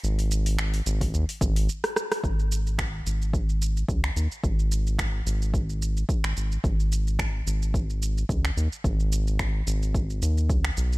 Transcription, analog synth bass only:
X:1
M:4/4
L:1/16
Q:"Swing 16ths" 1/4=109
K:G#m
V:1 name="Analog synth bass" clef=bass
G,,,6 G,,,2 D,, z G,,,2 z4 | G,,,6 G,,,6 C,,2 D,, z | G,,,6 G,,,6 z G,,, G,,,2 | G,,,6 G,,,6 C,,2 D,, z |
G,,,6 G,,,4 D,,2 C,,2 B,,,2 |]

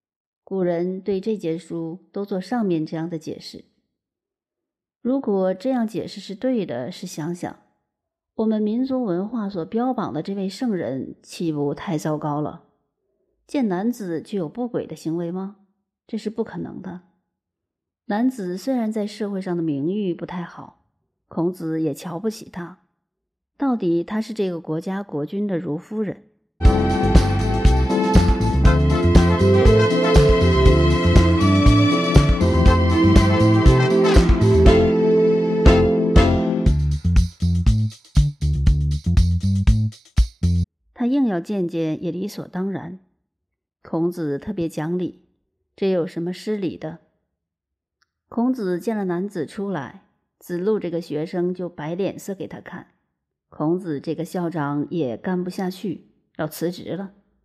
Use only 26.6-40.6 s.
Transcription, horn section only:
X:1
M:4/4
L:1/16
Q:1/4=120
K:Dm
V:1 name="Horn section"
z16 | [FAc] z [A,FA] z [CEG] [A,FA] z [CEG] [A,FA] [FAc] z [A,FA] z4 | z16 | [GAc] z [CEA] z [CEG] [CEA] z [CEG] [CEA] [GAc] z [CEA] z4 |
[CEA]2 z6 [CEA]2 z2 [CEA]2 z2 | z16 | z16 |]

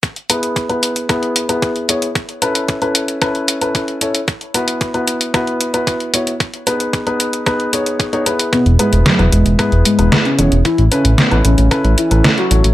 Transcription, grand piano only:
X:1
M:4/4
L:1/16
Q:1/4=113
K:E
V:1 name="Grand piano"
z2 [B,EGB]3 [B,EGB]3 [B,EGB]3 [B,EGB]3 [B,EGc] z | z2 [CEAB]3 [CEAB]3 [CEAB]3 [CEAB]3 [CEAc] z | z2 [B,EFB]3 [B,EFB]3 [B,EFB]3 [B,EFB]3 [B,EFc] z | z2 [B,DGB]3 [B,DGB]3 [B,DGB]2 [B,DGc]3 [B,DGc] [B,EGB]2- |
[B,EGB]2 [B,EGB]3 [B,EGB]3 [B,EGB]3 [B,EGB]3 [B,EGc] z | z2 [CEAB]3 [CEAB]3 [CEAB]3 [CEAB]3 [CEAc] z |]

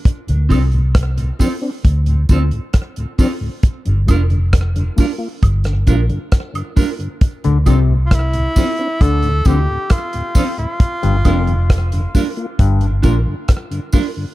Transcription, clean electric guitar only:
X:1
M:4/4
L:1/8
Q:1/4=67
K:Dm
V:1 name="Clean electric guitar"
z [CFA] z [CFA] z [CFA] z [CFA] | z [DFB] z [DFB] z [DFB] z [DFB] | z [CFA] z [CFA] z [CFA] z [CFA] | z [DFB] z [DFB] z [DFB] z [DFB] |]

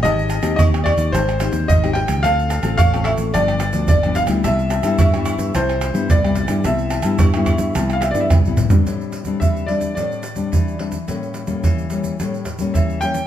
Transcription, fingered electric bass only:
X:1
M:4/4
L:1/16
Q:1/4=109
K:C
V:1 name="Fingered electric bass" clef=bass
_A,,,3 _E,, E,,3 E,, A,,,3 E,, A,,,3 _D,, | D,,3 A,,, A,,,3 A,,, G,,,3 D,, G,,,3 D,, | C,,3 G,, G,,3 G,, C,,3 G,, C,,3 G,, | C,,3 G,, G,,3 G,, C,,3 G,, C,,3 G,, |
[K:Am] z16 | z16 |]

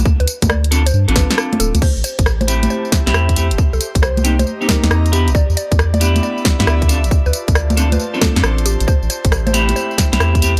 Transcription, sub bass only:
X:1
M:4/4
L:1/16
Q:"Swing 16ths" 1/4=136
K:Am
V:1 name="Sub bass" clef=bass
z D,, z D,,4- D,, G,, A,,,2 z3 D,,, D,, | z A,,, z A,,,4- A,,, z3 C,, E,,3 E,,, | z C,, z C,,4- C,, z3 _E,, =E,,3 B,,, | z E,, z E,,4- E,, z3 G,, D,,3 A,,, |
z D,, z D,,4- D,, z3 F,, A,,,3 A,,, | z A,,, z A,,,4- A,,, z3 C,, E,,3 z |]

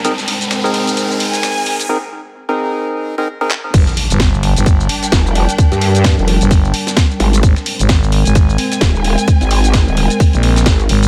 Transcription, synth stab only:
X:1
M:4/4
L:1/16
Q:"Swing 16ths" 1/4=130
K:Gphr
V:1 name="Synth stab"
[CEAB] z4 [CEAB]8- [CEAB]3 | [CEAB] z4 [CEAB]6 [CEAB] z [CEAB] z2 | z16 | z16 |
z16 | z16 |]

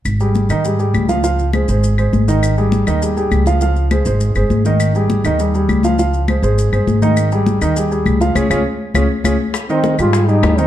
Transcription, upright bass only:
X:1
M:4/4
L:1/8
Q:1/4=202
K:Ab
V:1 name="Upright bass" clef=bass
A,,,3 A,,3 D,,2- | D,,3 A,,,3 A,,,2- | A,,,3 E,,3 D,,2- | D,,3 A,,,2 G,,, A,,,2- |
A,,,3 E,,3 D,,2- | D,,3 A,,,2 G,,, A,,,2- | A,,,3 E,,3 D,,2 | D,, D,, z2 D,, z D,, z |
z3 A,,3 E,,2 |]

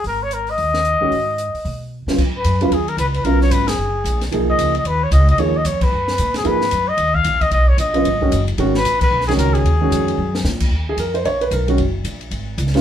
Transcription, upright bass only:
X:1
M:4/4
L:1/8
Q:"Swing" 1/4=225
K:Abdor
V:1 name="Upright bass" clef=bass
A,,,4 E,,3 z | A,,3 z C,3 =A,, | [K:D#m] G,,2 F,,2 D,,2 C,,2 | B,,,2 G,,,2 F,,,2 A,,,2 |
B,,,2 C,,2 D,,2 C,,2 | D,,2 E,,2 F,,2 A,,2 | G,,2 F,,2 D,,2 A,,,2 | B,,,2 A,,,2 G,,,2 F,,,2 |
G,,,2 A,,,2 B,,,2 C,,2 | D,,2 E,,2 F,,2 A,,2 | [K:Ebm] ^D,,2 ^E,,2 ^A,,,2 C,,2 | ^F,,,2 ^A,,,2 ^G,,,2 ^C,,2 |]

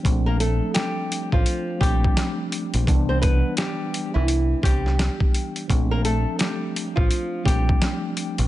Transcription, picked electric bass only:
X:1
M:4/4
L:1/16
Q:"Swing 16ths" 1/4=85
K:Bb
V:1 name="Picked electric bass" clef=bass
B,,,4 z3 A,,, z2 B,,,2 z3 B,,, | C,,4 z3 C,,3 C,,3 z3 | B,,,4 z3 A,,, z2 B,,,2 z3 B,,, |]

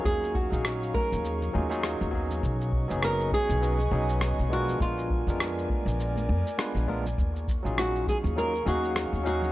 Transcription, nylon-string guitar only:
X:1
M:4/4
L:1/8
Q:"Swing 16ths" 1/4=101
K:Ebm
V:1 name="Nylon-string guitar"
A G2 B4 z | z2 B ^G4 ^F | F6 z2 | z2 G A B G2 G |]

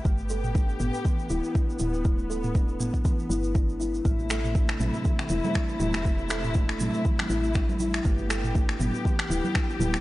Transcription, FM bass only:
X:1
M:4/4
L:1/8
Q:"Swing 16ths" 1/4=120
K:Gmix
V:1 name="FM bass" clef=bass
G,,,3 G,,, z D,,, z D,,,- | D,,,3 G,,, z G,,,3 | A,,,3 A,,, z E,,, z E,,,- | E,,,3 A,,, z A,,,3 |
G,,,3 G,,, z D,,, z D,,, |]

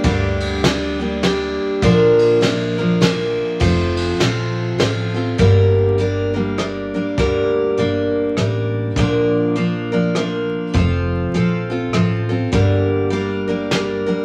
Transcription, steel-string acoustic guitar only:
X:1
M:3/4
L:1/8
Q:"Swing" 1/4=101
K:Gm
V:1 name="Steel-string acoustic guitar"
[G,,D,G,B,DG]2 [G,B,DG] [G,B,DG] [G,B,DG]2 | [B,,D,F,B,DB]2 [F,B,DB] [F,B,DB] [F,B,DB]2 | [F,CFA]2 [F,CFA]2 [F,CFA] [CFA] | [G,,D,G,B,DB]2 [G,B,DB] [G,B,DB] [G,B,DB] [G,B,DB] |
[G,,D,G,B,DB]2 [G,B,DB]2 [G,B,DB]2 | [B,,D,F,B,DB]2 [F,B,DB] [F,B,DB] [F,B,DB]2 | [F,CFA]2 [F,CFA] [CFA] [F,CFA] [CFA] | [G,,D,G,B,DB]2 [G,B,DB] [G,B,DB] [G,B,DB] [G,B,DB] |]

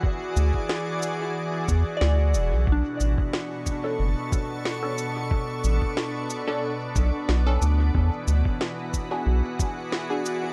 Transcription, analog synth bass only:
X:1
M:4/4
L:1/16
Q:"Swing 16ths" 1/4=91
K:Bdor
V:1 name="Analog synth bass" clef=bass
z2 D,, z6 z E,, z D,,2 E,,, B,,, | B,,, z A,,, z4 z F,,, z6 z | z2 A,,, z6 z B,,, z B,,,2 D,,2 | E,, z D,, z4 z B,,, z6 z |]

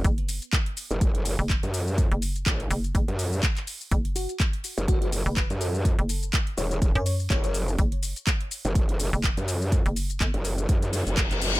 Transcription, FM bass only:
X:1
M:4/4
L:1/16
Q:"Swing 16ths" 1/4=124
K:F#m
V:1 name="FM bass" clef=bass
F,,,3 z8 F,,,2 z3 | z F,,,3 z2 F,,,2 F,,, z6 z | F,,,3 z8 F,,,2 z3 | z F,,,3 z4 z F,,3 z4 |
F,,,3 z8 F,,,2 z3 | z F,,,3 =G,,, z8 z3 |]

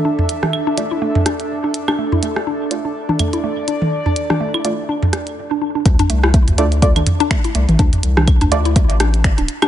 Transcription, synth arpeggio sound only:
X:1
M:4/4
L:1/16
Q:"Swing 16ths" 1/4=124
K:Dm
V:1 name="Synth arpeggio sound"
D z2 D z D A, E A, z D z2 D z D | A, E A, z D z2 D z D A, E A, z D z | z D z D A, E A, z D z4 D D D | z D A, E A, z D z2 D z D A, E A, z |
D z2 D z D A, E A, z D z2 D z D |]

